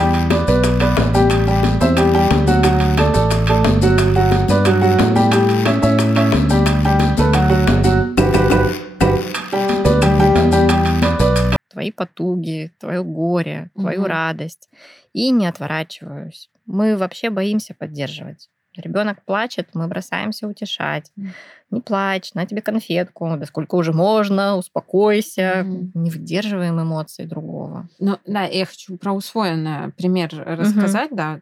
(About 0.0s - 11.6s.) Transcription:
Already playing: E2 G3 G5
0.00 G4
0.14 high bongo, high conga, high timbale, maracas
0.30 B3 B4 D5, high bongo, high conga, high timbale, short guiro, claves, maracas
0.47 B1 B3 B4 D5, high conga, short guiro, maracas
0.64 high bongo, high conga, high timbale, long guiro, maracas
0.80 B3 B4 D5, high bongo, high conga, high timbale, claves, maracas
0.97 A1, high bongo, low bongo, high conga, high timbale, low timbale, short guiro, maracas
1.14 G3 G4 G5, high bongo, high conga, short guiro, maracas
1.30 high bongo, high timbale, long guiro, claves, maracas
1.47 G3 G4 G5, high conga, maracas
1.63 high bongo, high conga, high timbale, short guiro, maracas
1.80 E2 C4 C5 E5, high conga, short guiro, maracas
1.97 G3 G4 G5, high bongo, high conga, high timbale, long guiro, claves, maracas
2.14 G3 G4 G5, high conga, maracas
2.31 D2, high bongo, low bongo, high conga, high timbale, short guiro, maracas
2.47 F#3 F#4 F#5, high conga, short guiro, maracas
2.63 F#3 F#4 F#5, high bongo, high conga, high timbale, long guiro, claves, maracas
2.80 high bongo, high timbale, maracas
2.97 A3 A4 D5, high bongo, high conga, high timbale, short guiro, claves, maracas
3.14 A1 A3 A4 D5, high conga, short guiro, maracas
3.30 high bongo, high conga, high timbale, long guiro, maracas
3.47 A3 A4 D5, high bongo, high timbale, claves, maracas
3.64 G1, high bongo, low bongo, high conga, high timbale, short guiro, maracas
3.81 F#3 F#4 F#5, high bongo, high conga, short guiro, maracas
3.98 high bongo, high timbale, long guiro, claves, maracas
4.15 F#3 F#4 F#5, maracas
4.31 high bongo, high conga, high timbale, short guiro, maracas
4.48 G2 B3 B4 D5, high conga, short guiro, maracas
4.65 F#3 F#4 F#5, high bongo, high conga, high timbale, long guiro, claves, maracas
4.82 F#3 F#4 F#5, high conga, maracas
4.98 A2, high bongo, low bongo, high conga, high timbale, low timbale, short guiro, maracas
5.16 G3 G4 G5, high conga, short guiro, maracas
5.31 G3 G4 G5, high bongo, high conga, high timbale, long guiro, claves, maracas
5.49 high bongo, high conga, high timbale, maracas
5.65 C#4 C#5 E5, high bongo, high conga, high timbale, short guiro, claves, maracas
5.82 A2 C#4 C#5 E5, short guiro, maracas
5.99 high bongo, high conga, high timbale, long guiro, maracas
6.15 C#4 C#5 E5, high bongo, high conga, high timbale, claves, maracas
6.32 D2, high bongo, low bongo, high conga, high timbale, short guiro, maracas
6.49 G3 G4 G5, high bongo, high conga, short guiro, maracas
6.66 high bongo, high timbale, long guiro, claves, maracas
6.84 G3 G4 G5, high conga, maracas
6.99 high bongo, high conga, high timbale, short guiro, maracas
7.17 D2 A3 A4 B4, high conga, short guiro, maracas
7.33 F#3 F#4 F#5, high bongo, high conga, high timbale, long guiro, claves, maracas
7.50 F#3 F#4 F#5, high conga, maracas
7.67 G1, high bongo, low bongo, high conga, high timbale, low timbale, short guiro, maracas
7.84 F#3 F#4 F#5, high conga, short guiro, maracas
8.17 G1 F#4 G4 B4, low bongo, low conga, high timbale, long guiro, claves, maracas
8.34 G1 F#4 G4 B4, low bongo, low conga, high timbale, long guiro, claves, maracas
8.50 G1 F#4 G4 B4, low bongo, low conga, high timbale, long guiro, claves, maracas
9.00 G1 F#4 G4 B4, low bongo, low conga, high timbale, long guiro, claves, maracas
9.34 high conga, high timbale, long guiro, claves, maracas
9.52 G3 G4 G5, high conga, maracas
9.68 high conga, high timbale, short guiro, maracas
9.84 D2 B3 B4 D5, high conga, short guiro, maracas
10.02 G3 G4 G5, high conga, low conga, high timbale, long guiro, claves, maracas
10.19 G3 G4 G5, high conga, low conga, maracas
10.35 E2, high conga, high timbale, low timbale, short guiro, maracas
10.52 G3 G4 G5, high conga, short guiro, maracas
10.68 G3 G4 G5, high conga, high timbale, long guiro, claves, maracas
10.85 high conga, high timbale, maracas
11.02 B3 B4 D5, high conga, high timbale, short guiro, claves, maracas
11.19 B1 B3 B4 D5, high conga, short guiro, maracas
11.36 high conga, high timbale, long guiro, maracas
11.52 B3 B4 D5, high conga, high timbale, claves, maracas

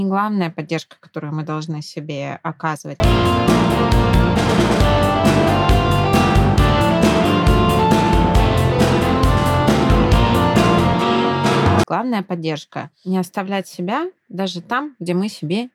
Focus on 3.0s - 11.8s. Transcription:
3.03 A#1 A#2 D3 F3 A#3 D4 F4, kick, closed hi-hat
3.25 F2 A#2 F3, closed hi-hat
3.47 A#1 A#2 D3 F3 A#3 D4 F4, snare, closed hi-hat
3.70 D2 A#2 F3 A#3 D4 F4, closed hi-hat
3.91 A#1 A#2 D3 F3 A#3 D4 F4, kick, closed hi-hat
4.13 A#1 A#2 F3, kick, closed hi-hat
4.35 F1 A#2 D3 F3 A#3 D4 F4, snare
4.48 snare
4.57 A#1 A#2 F3 A#3 D4 F4, snare
4.70 snare
4.79 G1 G2 D3 G3 B3 D4 G4, kick, closed hi-hat
5.02 G1 G2 D3, closed hi-hat
5.16 E4
5.24 G1 G2 D3 G3 B3 D4 G4, snare, closed hi-hat
5.46 G1 G2 D3 G3 B3 D4 F4 G4, closed hi-hat
5.69 G1 G2 D3 G3 B3 D4 F4 G4, kick, closed hi-hat
5.90 G1 G2 D3, closed hi-hat
6.04 G4
6.13 F1 G2 D3 G3 B3 D4 G4, snare, closed hi-hat
6.35 G1 G2 D3 G3 B3 D4 G4, kick, closed hi-hat
6.58 D2 D3 F3 A3 D4, kick, closed hi-hat
6.79 A2 D3 F3, closed hi-hat
6.91 E4
7.01 D2 D3 F3 A3 D4 F4, snare, closed hi-hat
7.24 G2 D3 F3 A3 D4 F4, closed hi-hat
7.43 D2 D3 F3 F4, kick, closed hi-hat
7.47 A3 D4 F4
7.68 D2 D3 F3, closed hi-hat
7.79 A4
7.90 A1 D3 F3 A3 D4 F4, snare, closed hi-hat
8.12 E2 D3 F3 A3 D4 F4, kick, closed hi-hat
8.34 F1 F2 C3 F3 A3 F4, kick, closed hi-hat
8.56 F1 F2 C3, closed hi-hat
8.71 B3
8.78 F1 F2 C3 F3 A3 C4 F4, snare, closed hi-hat
9.00 F1 F2 C3 F3 A3 C4 F4, closed hi-hat
9.23 F1 F2 C3 F3 A3 C4 D4 F4, kick, closed hi-hat
9.36 snare
9.44 F1 F2 C3, closed hi-hat
9.67 D2 F2 C3 F3 A3 C4 F4, snare, closed hi-hat
9.90 A1 F2 C3 F3 A3 B3 C4 F4, kick, closed hi-hat
10.11 A#1 A#2 D3 F3 A#3 D4 F4, kick, closed hi-hat
10.33 F2 A#2 F3 D4, closed hi-hat
10.55 A#1 A#2 D3 F3 A#3 D4 F4, snare, closed hi-hat
10.77 F1 A#2 F3 A#3 D4 F4, closed hi-hat
10.99 F#2 C#3 F#3 A#3 C#4 E4
11.22 F#2 C#3
11.44 F#2 C#3 F#3 A#3 C#4 E4, snare
11.66 F#2 C#3 A#3 C#4 E4, mid tom
11.78 snare

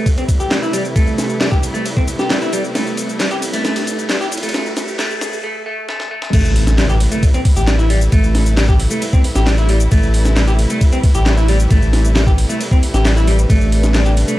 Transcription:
Already playing: C3 G3 A3 E4 B4, riser
0.06 kick, ride, shaker
0.18 C4, ride, shaker
0.29 kick, ride, shaker
0.40 A1 G4, shaker
0.51 G3, snare, clap, ride, shaker
0.62 E4, shaker
0.73 G3, ride, shaker
0.85 shaker
0.96 A1 A3, kick, ride, shaker
1.07 A1, shaker
1.18 snare, ride, shaker
1.30 shaker
1.41 G3, snare, clap, open hi-hat, shaker
1.51 G4, kick, shaker
1.63 ride, shaker
1.74 A3, shaker
1.86 ride, shaker
1.97 C4, kick, shaker
2.08 ride, shaker
2.19 A1 G4, snare, shaker
2.30 G3, snare, clap, ride, shaker
2.42 E4, shaker
2.53 G3, ride, shaker
2.64 shaker
2.75 A1 A3, snare, ride, shaker
2.86 A1, shaker
2.97 ride, shaker
3.09 shaker
3.20 G3, snare, clap, ride, shaker
3.31 G4, ride, shaker
3.42 ride, shaker
3.53 A3, ride, shaker
3.65 A3, snare, ride, shaker
3.76 ride, shaker
3.87 ride, shaker
3.98 A1, shaker
4.09 G3, snare, clap, ride, shaker
4.21 G4, shaker
4.32 ride, shaker
4.37 ride
4.43 A3, ride, shaker
4.49 ride
4.54 A3, snare, ride, shaker
4.66 A1, shaker
4.77 snare, ride, shaker
4.88 shaker
4.99 A3, snare, clap, open hi-hat, shaker
5.11 shaker
5.21 snare, ride, shaker
5.33 shaker
5.44 A3, swell
5.66 A3
5.89 A3, snare
6.00 snare
6.11 A3
6.22 snare
6.33 A1 C3 G3 A3 E4 B4, kick, crash, ride, impact, shaker
6.45 A1, shaker
6.56 open hi-hat, ride
6.67 snare, shaker
6.78 G3, snare, clap, ride, shaker
6.89 G4, ride, shaker
7.00 open hi-hat, ride
7.12 A3, ride, shaker
7.23 kick, ride, shaker
7.34 C4, ride, shaker
7.45 kick, open hi-hat, ride
7.56 A1 G4, shaker
7.67 G3, snare, clap, ride, shaker
7.79 E4, shaker
7.90 G3, open hi-hat, ride
8.01 shaker
8.12 A1 A3, kick, ride, shaker
8.24 A1, shaker
8.35 snare, open hi-hat, ride
8.46 shaker
8.57 G3, snare, clap, open hi-hat, shaker
8.69 G4, kick, shaker
8.80 open hi-hat, ride
8.91 A3, shaker
9.02 ride, shaker
9.13 C4, kick, shaker
9.24 open hi-hat, ride
9.36 A1 G4, snare, shaker
9.47 G3, snare, clap, open hi-hat, ride, shaker
9.58 E4, shaker
9.69 G3, open hi-hat, ride
9.80 shaker
9.91 A1 A3, kick, ride, shaker
10.03 A1, shaker
10.14 open hi-hat, ride
10.25 snare, shaker
10.36 G3, snare, clap, ride, shaker
10.48 G4, ride, shaker
10.59 open hi-hat, ride
10.70 A3, ride, shaker
10.81 kick, ride, shaker
10.92 C4, ride, shaker
11.03 kick, open hi-hat, ride
11.15 A1 G4, shaker
11.26 G3, snare, clap, ride, shaker
11.37 E4, shaker
11.48 G3, open hi-hat, ride
11.60 shaker
11.71 A1 A3, kick, ride, shaker
11.82 A1, shaker
11.93 snare, open hi-hat, ride
12.05 shaker
12.16 G3, snare, clap, open hi-hat, shaker
12.27 G4, kick, shaker
12.38 open hi-hat, ride
12.49 A3, shaker
12.61 ride, shaker
12.71 C4, kick, shaker
12.83 open hi-hat, ride
12.94 A1 G4, snare, shaker
13.05 G3, snare, clap, open hi-hat, ride, shaker
13.17 E4, shaker
13.28 G3, open hi-hat, ride
13.39 shaker
13.50 A1 A3 D4, kick, ride, shaker
13.61 A1, shaker
13.72 open hi-hat, ride
13.83 snare, shaker
13.94 G3, snare, clap, ride, shaker
14.06 G4, ride, shaker
14.17 open hi-hat, ride
14.28 A3, ride, shaker

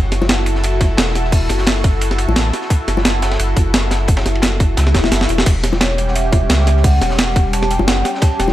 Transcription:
Already playing: F#1 E4 F#4 A4
0.12 snare, closed hi-hat, ride
0.21 snare, high bongo
0.29 snare, closed hi-hat, ride
0.46 closed hi-hat, ride
0.55 snare
0.64 closed hi-hat, ride
0.81 kick, closed hi-hat, ride, high bongo
0.97 E1, snare, closed hi-hat, ride
1.07 snare
1.15 snare, closed hi-hat, ride
1.24 snare
1.32 kick, closed hi-hat, open hi-hat
1.49 F#1, snare, closed hi-hat, ride
1.58 snare
1.66 snare, closed hi-hat, ride
1.84 kick, closed hi-hat, ride
2.01 closed hi-hat, ride
2.11 snare
2.18 closed hi-hat, ride
2.28 A1, high bongo
2.36 snare, closed hi-hat, ride
2.53 snare, closed hi-hat, ride
2.61 snare
2.70 kick, closed hi-hat, ride
2.88 F#1, snare, closed hi-hat, ride
2.97 snare, high bongo
3.05 snare, closed hi-hat, ride
3.22 snare, closed hi-hat, ride
3.31 snare, ride
3.39 F#1, closed hi-hat, ride
3.56 F#1, kick, closed hi-hat, ride, high bongo
3.74 snare, closed hi-hat, ride
3.91 snare, closed hi-hat, ride
4.08 kick, closed hi-hat, ride
4.17 snare, ride
4.26 F#1, snare, closed hi-hat
4.35 ride
4.42 snare, closed hi-hat, ride
4.60 kick, closed hi-hat, ride
4.77 C#2, snare, closed hi-hat, ride, swell
4.87 snare
4.94 E1, kick, snare, closed hi-hat, ride
5.04 snare, high bongo
5.11 F#1, snare, closed hi-hat, ride
5.21 snare
5.29 E1, closed hi-hat, ride
5.38 snare
5.46 E1 G3 C#4 G4, kick, closed hi-hat, crash, ride
5.63 snare, closed hi-hat, ride
5.72 snare, high bongo
5.81 C#5, snare, closed hi-hat, ride
5.98 closed hi-hat, ride
6.08 F#5, snare
6.15 E5, closed hi-hat, ride
6.32 kick, closed hi-hat, ride, high bongo
6.50 C#2, snare, closed hi-hat, ride
6.60 snare
6.67 snare, closed hi-hat, ride
6.77 snare
6.84 F#5, kick, closed hi-hat, open hi-hat
7.02 E1, snare, closed hi-hat, ride
7.10 snare
7.18 snare, closed hi-hat, ride
7.36 kick, closed hi-hat, ride
7.53 A5, closed hi-hat, ride
7.63 snare
7.71 G5, closed hi-hat, ride
7.79 F#1, high bongo
7.88 F#5, snare, closed hi-hat, ride
8.05 G5, snare, closed hi-hat, ride
8.15 snare
8.22 A5, kick, closed hi-hat, ride
8.39 E1 G5, snare, closed hi-hat, ride
8.48 snare, high bongo

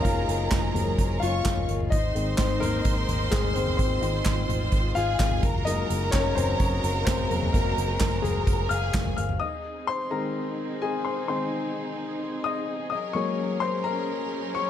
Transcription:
Already playing: F#3 G#3 A#3 C4 C#4 D#4 G#4 A#4 C5 C#5 D#5 A#5
0.02 F#1 F4 F5, kick, closed hi-hat
0.28 F#1, closed hi-hat
0.51 F#1, kick, snare, clap, closed hi-hat
0.74 F#1 F#3 G#3 A#3, closed hi-hat, floor tom
0.98 F#1, kick, closed hi-hat
1.20 F#1 F4 C#5 F5 C#6, closed hi-hat
1.45 F#1, kick, snare, clap, closed hi-hat
1.57 floor tom
1.69 G1, closed hi-hat
1.80 floor tom
1.90 G#1 G#3 C4 D#4 C5 D#5 C6, kick, closed hi-hat
2.15 G#1 D#3 G#3 C4, closed hi-hat
2.37 G#1 C4 C5, kick, snare, clap, closed hi-hat
2.40 clap
2.60 G#1 A#3 A#4, closed hi-hat, floor tom
2.85 G#1, kick, closed hi-hat
3.09 G#1, closed hi-hat, floor tom
3.31 G#1 D#3 G#3 C4 G#4, kick, snare, clap, closed hi-hat
3.44 floor tom
3.54 G1 C4 C5, closed hi-hat
3.67 floor tom
3.77 G#1 C4 F4 C5, kick, closed hi-hat
4.01 G#1 D#3 G#3 C4, closed hi-hat
4.25 G#1, kick, snare, clap, closed hi-hat
4.27 clap
4.49 G#1, closed hi-hat, floor tom
4.72 G#1, kick, closed hi-hat
4.95 G#1 F4 G#4 F5 G#5, closed hi-hat
5.19 G#1 D#3 G#3 C4, kick, snare, clap, closed hi-hat
5.31 floor tom
5.42 F#1 F#3 F#4 G#4 A#4 A#5, kick, closed hi-hat
5.54 floor tom
5.65 F#3 G#3 A#3 D#4 D#5, closed hi-hat
5.90 F#1, closed hi-hat
6.11 F#1 C#4 C#5, kick, snare, clap, closed hi-hat
6.35 F#1 C4 C5, closed hi-hat, floor tom
6.58 F#1 C#4 C#5, kick, closed hi-hat
6.84 F#1, closed hi-hat
7.05 F#1 C4 C5, kick, snare, clap, closed hi-hat
7.19 floor tom
7.30 F1 F#3 G#3 A#3, closed hi-hat
7.43 floor tom
7.52 F#1 A#3 A#4, kick, closed hi-hat
7.78 F#1, closed hi-hat
8.00 F#1, kick, snare, clap, closed hi-hat
8.02 clap
8.22 F#1 G#3 G#4, closed hi-hat, floor tom
8.47 F#1, kick, closed hi-hat
8.69 F#1 G#4 F5 G#5 F6, closed hi-hat
8.94 F#1, kick, snare, clap, closed hi-hat
9.06 floor tom
9.17 G1 F5 F6, closed hi-hat
9.29 floor tom
9.40 C4 D#4 G#4 D#5 D#6
9.87 C5 C6
10.10 D#3 G#3 C4 A#4 A#5
10.82 G#4 G#5
11.05 C5 C6
11.28 D#3 G#3 C4 C5 C6
12.44 D#5 D#6
12.90 F#3 C#4 A#4 D#5 D#6
13.13 F#3 G#3 A#3 C#5 C#6
13.60 C5 C6
13.84 A#4 A#5
14.55 C#5 C#6

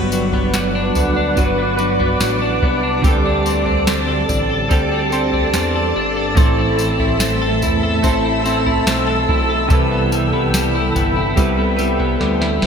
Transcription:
Already playing: G1 F#3 G3 B3 D4 F#4 B4 D5 F#5 D6
0.12 F#3, tambourine
0.33 B3, floor tom
0.54 F#3, snare, tambourine
0.75 D4
0.95 D2 B3, floor tom, tambourine
1.17 D4
1.36 G1 F#3 B3 D4 F#4, kick, tambourine
1.40 B4
1.58 B3
1.77 F#3 D4 F#4 B4, tambourine
2.00 B3, floor tom
2.20 A1 F#3, snare, tambourine
2.42 D4
2.62 C2 B3, kick
2.83 D4
3.02 D2 D3 G3 C4 A4 A5, kick, floor tom, tambourine
3.07 G4 A4
3.26 D4
3.46 C4, tambourine
3.66 D4, floor tom
3.87 C4, snare, tambourine
4.08 A4
4.29 A1 D4, floor tom, tambourine
4.50 A4
4.69 D2 G3 C4 G4 A4, kick, tambourine
4.92 D4
5.10 C4 G4 A4, tambourine
5.14 C4
5.33 D4, floor tom
5.53 E2 C4, snare, tambourine
5.75 A4
5.96 G1 D4
6.17 A4
6.35 A1 A2 E3 A3 C4 E5 E6, kick, floor tom, tambourine
6.40 E4 A4
6.59 E4
6.79 C4, tambourine
7.00 E4, floor tom
7.20 C4, snare, tambourine
7.42 A4
7.62 E2 E4, floor tom, tambourine
7.83 A4
8.03 A1 A3 C4 E4, kick, tambourine
8.07 A4
8.25 E4
8.44 A3 C4 E4 A4, tambourine
8.66 E4, floor tom
8.87 B1 C4, snare, tambourine
9.07 A4
9.29 B1 E4, kick
9.50 A4
9.68 C2 C3 E3 G3 G5 B5, kick, floor tom, tambourine
9.72 C4 E4 B4
9.91 B3
10.12 G3, tambourine
10.33 B3, floor tom
10.54 G3, snare, tambourine
10.75 E4
10.95 G1 B3, floor tom, tambourine
11.17 E4
11.36 C2 G3 C4 E4 B4, kick, floor tom, tambourine
11.58 B3
11.77 G3 C4 E4 B4, tambourine
11.81 G3
12.00 B3, floor tom
12.20 D2 G3, snare
12.41 E4, snare
12.62 F#1 B3, snare

